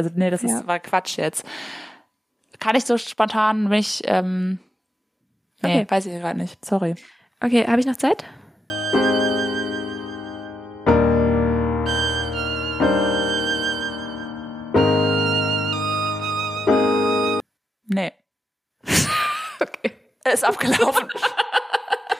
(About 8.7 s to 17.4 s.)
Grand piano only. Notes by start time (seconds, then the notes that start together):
Already playing: G#2 D#3 G#3 C4 D#4 G4 C5
8.93 G#3 C4 D#4 G4 C5
10.86 D#2 A#2 G3 A#3 D4 D#4 A#4
12.80 G3 A#3 D4 D#4 C5
14.74 G#2 D#3 G#3 A#3 C4 D#4 A#4
16.67 G#3 A#3 C4 D#4 G#4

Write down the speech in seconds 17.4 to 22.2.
Nee. Okay. Er ist abgelaufen.